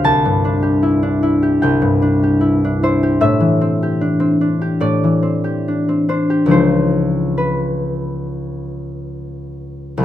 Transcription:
harp
Already playing: C4 G4 C5 G5
0.04 C2 A5
0.25 G2
0.45 D4
0.62 G4
0.83 E4
1.03 D4
1.23 E4
1.43 G4
1.62 C2 G5
1.82 G2
2.02 D4
2.23 G4
2.41 E4
2.64 D4
2.83 E4 C5
3.03 G4
3.21 A2 E5
3.40 E3
3.61 C4
3.83 G4
4.01 D4
4.20 C4
4.41 D4
4.61 G4
4.80 A2 D5
5.04 E3
5.22 C4
5.44 G4
5.68 D4
5.89 C4
6.09 D4 C5
6.30 G4
6.46 C#2 F3 G#3 D#4
6.51 C5
7.38 B4
9.97 C2 G3

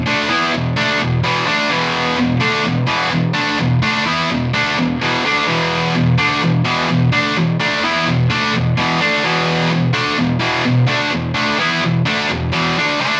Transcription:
distorted electric guitar
0.06 D3 A3 D4
0.29 E3 B3 E4
0.52 E2 B2
0.76 D3 A3 D4
0.99 E2 B2
1.24 E2 B2 E3
1.47 D3 A3 D4
1.70 E2 B2 E3
2.17 E2 B2
2.40 D3 A3 D4
2.64 E2 B2
2.86 E2 B2 E3
3.10 E2 B2
3.34 D3 A3 D4
3.58 E2 B2
3.82 D3 A3 D4
4.06 E3 B3 E4
4.30 E2 B2
4.54 D3 A3 D4
4.78 E2 B2
5.01 E2 B2 E3
5.25 D3 A3 D4
5.48 E2 B2 E3
5.95 E2 B2
6.18 D3 A3 D4
6.43 E2 B2
6.65 E2 B2 E3
6.89 E2 B2
7.12 D3 A3 D4
7.37 E2 B2
7.60 D3 A3 D4
7.84 E3 B3 E4
8.06 E2 B2
8.30 D3 A3 D4
8.53 E2 B2
8.77 E2 B2 E3
9.01 D3 A3 D4
9.23 E2 B2 E3
9.71 E2 B2
9.93 D3 A3 D4
10.18 E2 B2
10.40 E2 B2 E3
10.65 E2 B2
10.87 D3 A3 D4
11.11 E2 B2
11.34 D3 A3 D4
11.58 E3 B3 E4
11.81 E2 B2
12.05 D3 A3 D4
12.30 E2 B2
12.52 E2 B2 E3
12.78 D3 A3 D4
13.00 D3 A3 D4

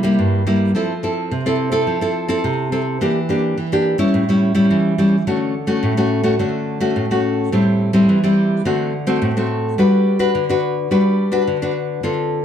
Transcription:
nylon-string guitar
Already playing: C3
0.03 G3 A#3 E4
0.19 G2
0.47 G3 A#3 E4
0.75 F3 C4 E4 A4
1.03 C4 E4 A4
1.31 C3
1.46 C4 E4 A4
1.72 C4 E4 A4
1.87 F3
2.01 C4 E4 A4
2.28 C4 E4 A4
2.44 C3
2.72 C4 E4 A4
3.01 E3 A#3 D4 G4
3.29 A#3 D4 G4
3.58 E3
3.72 A#3 D4 G4
3.98 G3 C#4 E4
4.14 A2
4.29 G3 C#4 E4
4.55 G3 C#4 E4
4.71 E3
4.98 G3 C#4 E4
5.27 D3 A3 C#4 F#4
5.67 A3 C#4 F#4
5.83 A2
5.97 A3 C#4 F#4
6.24 A3 C#4 F#4
6.39 D3 A3 C#4 F#4
6.80 A3 C#4 F#4
6.96 A2
7.11 A3 C#4 F#4
7.52 A2 G3 C4 E4
7.93 G3 C4 E4
8.09 E3
8.24 G3 C4 E4
8.65 D3 A3 C4 F#4
9.07 A3 C4 F#4
9.22 A2
9.37 A3 C4 F#4
9.78 G3 D4 F#4 B4
10.19 D4 F#4 B4
10.35 D3
10.49 D4 F#4 B4
10.91 G3 D4 F#4 B4
11.32 D4 F#4 B4
11.47 D3
11.62 D4 F#4 B4
12.03 D3 C4 F4 A4

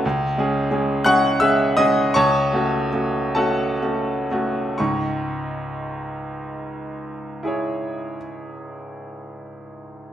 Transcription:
grand piano
0.06 C#2
0.38 G#3 C#4 G#4
0.71 G#3 C#4 G#4
1.04 G#3 C#4 G#4 F#5 C#6 F#6
1.40 G#3 C#4 G#4 E5 E6
1.77 G#3 C#4 G#4 D#5 D#6
2.14 C#2 C#5 A5 C#6
2.53 A3 C#4 F#4
2.93 A3 C#4 F#4
3.35 A3 C#4 F#4 A4 F#5 A5
3.82 A3 C#4 F#4
4.31 A3 C#4 F#4
4.78 C#2 G#2 C#6
7.43 E4 G#4
7.47 C#5

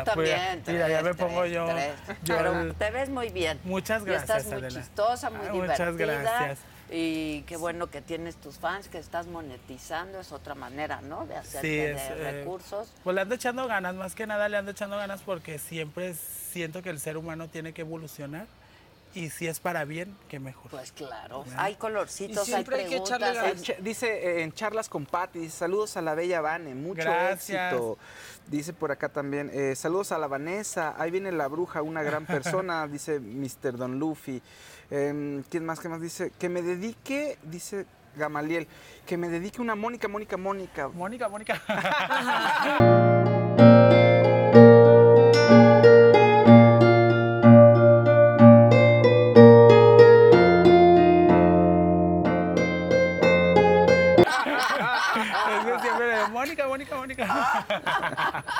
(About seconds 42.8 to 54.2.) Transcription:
steel-string acoustic guitar
Already playing: A#2 F3 G#3 D4 F4
43.26 G#4
43.57 A#2 C4
43.91 F4
44.24 G#4
44.53 A#2 A#4
44.85 D4
45.16 C4
45.33 D4
45.48 A#2 G#4
45.83 A#4
46.14 G#4
46.45 A#2 F4
46.81 F4
47.10 F4
47.43 A#2 D4
47.75 F4
48.06 D4
48.39 A#2 D4
48.71 C5
49.04 B4
49.35 A#2 A#4
49.69 G#4
49.99 A#4
50.31 F2 F4
50.65 F4
50.96 D#4
51.29 F2 C4
52.25 F2 C4
52.57 C5
52.91 C5
53.21 F2 C5
53.56 G#4
53.88 C5
54.18 F2 F4

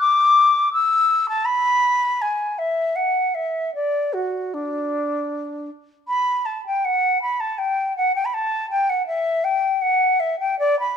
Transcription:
flute
0.00 D6
0.73 E6
1.29 A5
1.45 B5
2.21 G#5
2.58 E5
2.96 F#5
3.34 E5
3.75 D5
4.13 F#4
4.54 D4
6.08 B5
6.45 A5
6.66 G5
6.85 F#5
7.22 B5
7.40 A5
7.58 G5
7.97 F#5
8.15 G5
8.25 B5
8.34 A5
8.70 G5
8.89 F#5
9.07 E5
9.44 G5
9.81 F#5
10.20 E5
10.40 G5
10.59 D5
10.79 B5

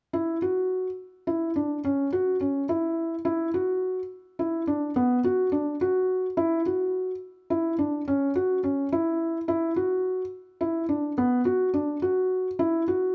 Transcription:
felt piano
0.13 E4
0.42 F#4
1.27 E4
1.56 D4
1.85 C#4
2.13 F#4
2.41 C#4
2.69 E4
3.25 E4
3.54 F#4
4.39 E4
4.67 D4
4.96 B3
5.24 F#4
5.52 D4
5.81 F#4
6.37 E4
6.66 F#4
7.50 E4
7.79 D4
8.08 C#4
8.35 F#4
8.64 C#4
8.92 E4
9.48 E4
9.76 F#4
10.61 E4
10.89 D4
11.18 B3
11.45 F#4
11.74 D4
12.02 F#4
12.59 E4
12.88 F#4

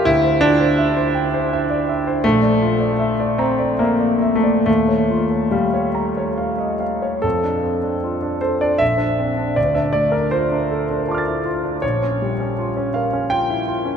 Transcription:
grand piano
0.05 D2 E4
0.24 C5
0.41 D4 F4
0.60 C5
0.78 E5
0.97 C5
1.15 G5
1.34 C5
1.53 E5
1.70 D5
1.89 E5
2.07 C5
2.24 A#1 A3
2.43 D5
2.62 F4
2.80 D5
3.00 E5
3.20 D5
3.38 C4 A#5
3.59 D5
3.79 A#3 E5
4.00 D5
4.22 E5
4.35 A3
4.44 D5
4.66 D#2 A3
4.88 C#5
5.10 F4
5.31 C#5
5.51 G3 F5
5.74 C#5
5.95 A#5
6.17 C#5
6.38 F5
6.58 D#5
6.80 F5
7.02 C#5
7.22 F2 A4
7.44 D4
7.63 C4
7.83 D4
8.04 F4
8.22 D4
8.41 A4 C5
8.61 D4 D5
8.78 A#1 E5
8.98 D4
9.19 C4
9.37 D4
9.56 D2 D5
9.75 D4 E5
9.93 A3 D5
10.12 D4 A#4
10.31 F4 C5
10.51 D4
10.71 A4
10.90 D4
11.09 F4 A5 D6
11.14 F6 A6
11.27 E4
11.45 F4
11.64 D4
11.82 A#1 C#5
12.02 C#4
12.22 G3
12.40 C#4
12.59 F4
12.77 C#4
12.94 A#4 F5
13.13 C#4
13.30 F4 G5
13.50 E4
13.68 F4
13.85 C#4

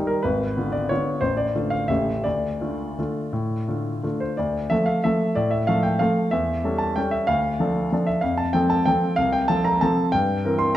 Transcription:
grand piano
Already playing: D#3 G3 D#4
0.07 A#4
0.23 G#1 B4
0.57 D3 B3 F4
0.72 D5
0.89 D3 B3 F4 C#5
1.21 A1 C5
1.37 D5
1.55 D3 A3 F4
1.70 F5
1.88 A1 C#3 A3 G4 E5
2.24 D2 D5
2.61 D3 A3 F4
2.99 D3 A3 F4
3.33 A2
3.68 D3 A3 F4
4.03 D3 A3 F4
4.20 C5
4.37 D2 D5
4.70 F3 A3 A4 E5
4.86 F5
5.04 F3 A3 A4 E5
5.35 A2 D5
5.51 E5
5.67 F3 A3 A4 F5
5.83 G5
5.99 F3 A3 A4 F5
6.31 E2 E5
6.64 G3 C#4 A4
6.78 A5
6.96 G3 C#4 A4 G5
7.11 E5
7.27 D2 F5
7.60 F3 D4 A4
7.92 F3 D4 A4
8.07 E5
8.21 F2 F5
8.38 A5
8.53 F3 C4 A4 G5
8.70 A5
8.86 F3 C4 A4 G5
9.16 C2 F5
9.32 G5
9.48 F3 C4 A4 A5
9.64 A#5
9.81 F3 C4 A4 A5
10.12 G2 G5
10.45 E3 C4 A#4
10.59 C6

